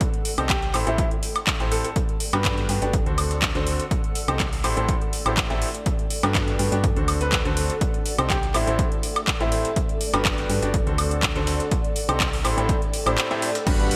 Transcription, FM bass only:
0.38 0.72 C2 medium
0.74 0.84 A1 medium
0.87 1.01 A1 loud
1.60 1.85 A1 medium
2.33 2.67 G2 medium
2.69 2.79 G2 medium
2.82 3.04 G1 loud
3.06 3.53 D2 loud
3.55 3.80 D2 loud
4.28 4.62 C2 loud
4.64 4.75 A1 medium
4.77 4.91 A1 loud
5.26 5.48 A1 loud
5.50 5.64 A1 loud
6.23 6.57 G2 medium
6.59 6.70 G2 medium
6.72 6.94 G2 loud
6.97 7.43 D2 loud
7.45 7.70 D2 medium
8.18 8.52 C2 medium
8.54 8.65 A1 loud
8.67 8.81 A1 loud
9.40 9.65 A1 medium
10.14 10.47 G1 loud
10.49 10.60 G2 loud
10.62 10.84 G1 loud
10.87 11.33 D2 loud
11.35 11.60 D2 medium
12.09 12.42 C2 loud
12.44 12.55 A1 medium
12.57 12.71 A1 loud
13.06 13.18 A1 loud
13.67 13.96 G1 loud

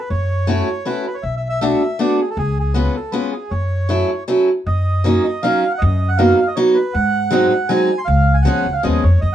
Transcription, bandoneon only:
0.10 0.88 C#5 medium
0.86 1.06 B4 medium
1.07 1.16 B4 medium
1.14 1.24 C#5 medium
1.23 1.35 E5 medium
1.37 1.48 E5 medium
1.49 1.60 E5 loud
1.61 2.01 E5 medium
2.00 2.20 D5 medium
2.21 2.29 G#4 medium
2.30 2.38 A4 medium
2.38 2.58 G#4 loud
2.60 2.77 G#4 medium
2.74 2.95 B4 medium
2.96 3.14 A4 medium
3.12 3.31 B4 medium
3.32 3.51 G#4 medium
3.51 4.24 C#5 medium
4.67 5.23 D#5 medium
5.24 5.43 D#5 medium
5.43 5.73 F5 medium
5.71 5.81 F#5 medium
5.79 6.09 D#5 medium
6.09 6.19 F#5 medium
6.17 6.48 F5 medium
6.47 6.57 D#5 medium
6.56 6.76 C#5 medium
6.74 6.94 B4 medium
6.94 7.48 F#5 loud
7.49 7.69 F#5 medium
7.69 7.99 G#5 loud
7.98 8.07 C6 loud
8.05 8.36 F5 medium
8.34 8.45 G#5 medium
8.42 8.74 F#5 medium
8.73 8.83 F5 medium
8.84 9.04 D#5 medium
9.04 9.20 C#5 medium
9.21 9.34 D#5 loud

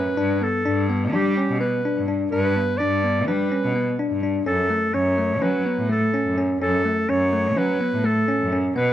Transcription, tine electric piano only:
0.00 0.14 C#4 medium
0.17 0.38 D4 medium
0.42 0.62 B3 medium
0.65 0.86 D4 medium
0.90 1.10 B3 medium
1.13 1.33 D4 medium
1.38 1.57 C#4 medium
1.61 1.81 B3 medium
1.85 2.05 D4 medium
2.08 2.28 D4 medium
2.33 2.53 D4 medium
2.56 2.76 B3 medium
2.80 3.00 D4 medium
3.04 3.24 B3 medium
3.28 3.48 D4 medium
3.52 3.72 C#4 medium
3.75 3.95 B3 medium
3.99 4.19 D4 medium
4.23 4.43 D4 medium
4.46 4.67 C#4 medium
4.70 4.91 A3 medium
4.94 5.15 C#4 medium
5.18 5.38 A3 soft
5.42 5.62 C#4 medium
5.66 5.86 B3 medium
5.90 6.10 A3 medium
6.14 6.34 C#4 medium
6.37 6.58 C#4 medium
6.62 6.82 C#4 medium
6.85 7.05 A3 medium
7.09 7.29 C#4 medium
7.33 7.53 A3 medium
7.57 7.77 C#4 medium
7.81 8.01 B3 medium
8.04 8.24 A3 medium
8.28 8.49 C#4 medium
8.52 8.73 C#4 medium
8.76 8.93 B3 medium

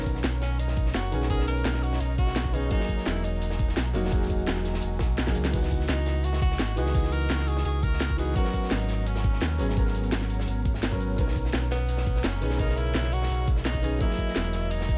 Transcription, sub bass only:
0.00 0.23 B1 medium
0.24 0.93 B1 loud
0.95 1.14 F#1 loud
1.12 1.64 B1 loud
1.65 1.99 B1 loud
2.00 2.70 B1 medium
3.06 3.76 E1 loud
3.77 3.96 B1 loud
3.94 4.46 E1 loud
4.48 4.81 E1 loud
4.83 5.02 E1 medium
5.00 5.16 B1 loud
5.18 5.34 B1 medium
5.36 5.87 C#2 loud
5.89 6.58 C#2 loud
6.59 6.78 G#1 loud
6.77 7.29 C#2 loud
7.30 7.64 C#2 loud
7.65 8.34 C#2 medium
8.71 9.40 G#1 loud
9.42 9.61 D#2 loud
9.59 10.11 G#1 loud
10.12 10.46 G#1 loud
10.47 10.91 G#1 medium
10.92 11.20 G#1 medium
11.18 11.52 B1 medium
11.54 12.23 B1 loud
12.24 12.43 F#1 loud
12.42 12.93 B1 loud
12.95 13.29 B1 loud
13.30 13.99 B1 medium
14.36 14.98 E1 loud

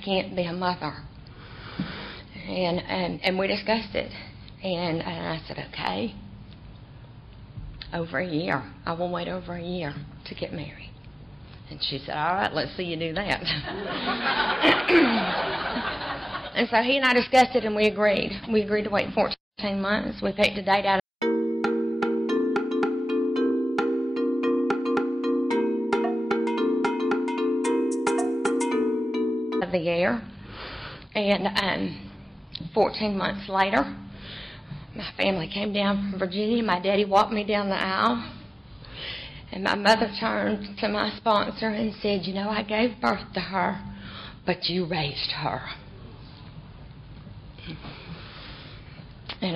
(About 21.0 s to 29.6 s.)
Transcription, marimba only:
21.22 21.60 A#3 medium
21.22 21.61 E4 medium
21.22 21.61 G4 medium
21.22 21.61 A#4 medium
21.64 21.83 A#3 medium
21.64 21.83 E4 medium
21.64 21.84 G4 medium
21.64 21.84 A#4 medium
22.02 22.24 A#3 medium
22.02 22.24 E4 medium
22.02 22.24 G4 medium
22.02 22.24 A#4 medium
22.29 22.68 C4 medium
22.29 22.68 D4 medium
22.29 22.68 F4 medium
22.29 22.68 A4 loud
22.71 22.90 C4 medium
22.71 22.91 D4 medium
22.71 22.91 F4 medium
22.71 22.91 A4 medium
23.09 23.31 C4 medium
23.09 23.31 D4 medium
23.09 23.31 F4 medium
23.09 23.31 A4 medium
23.36 23.75 C4 medium
23.36 23.75 E4 medium
23.36 23.75 G4 medium
23.36 23.75 A#4 medium
23.78 23.98 C4 medium
23.78 23.98 E4 medium
23.78 23.98 G4 medium
23.78 23.98 A#4 medium
24.17 24.38 C4 medium
24.17 24.38 D4 medium
24.17 24.38 F4 medium
24.17 24.38 A#4 medium
24.43 24.82 C4 medium
24.43 24.82 D4 medium
24.43 24.82 F4 medium
24.43 24.82 A#4 loud
24.85 25.05 C4 medium
24.85 25.05 D4 medium
24.85 25.05 F4 medium
24.85 25.05 A#4 medium
25.24 25.45 C4 medium
25.24 25.45 D4 medium
25.24 25.45 F4 medium
25.24 25.45 A#4 medium
25.50 25.89 A#3 medium
25.50 25.89 E4 medium
25.50 25.89 G4 medium
25.50 25.89 A#4 loud
25.93 26.12 A#3 medium
25.93 26.12 E4 medium
25.93 26.12 G4 medium
25.93 26.12 A#4 medium
26.31 26.52 A#3 medium
26.31 26.52 E4 medium
26.31 26.52 G4 medium
26.31 26.52 A#4 medium
26.58 26.96 C4 medium
26.58 26.96 D4 medium
26.58 26.96 F4 medium
26.58 26.97 A4 loud
27.00 27.19 C4 medium
27.00 27.19 D4 medium
27.00 27.19 F4 medium
27.00 27.19 A4 medium
27.38 27.59 C4 medium
27.38 27.59 D4 medium
27.38 27.59 F4 medium
27.38 27.59 A4 medium
27.64 28.03 C4 medium
27.64 28.03 E4 medium
27.64 28.03 G4 medium
27.64 28.04 A#4 medium
28.07 28.26 C4 medium
28.07 28.26 E4 medium
28.07 28.26 G4 medium
28.07 28.26 A#4 medium
28.45 28.66 C4 medium
28.45 28.66 D4 medium
28.45 28.66 F4 medium
28.45 28.67 A#4 medium
28.71 29.10 B3 medium
28.71 29.11 D#4 medium
28.71 29.11 F#4 medium
28.71 29.11 A4 loud
29.14 29.33 B3 medium
29.14 29.33 D#4 medium
29.14 29.33 F#4 medium
29.14 29.34 A4 medium
29.52 29.61 B3 medium
29.52 29.61 D#4 medium
29.52 29.61 F#4 medium
29.52 29.61 A4 medium

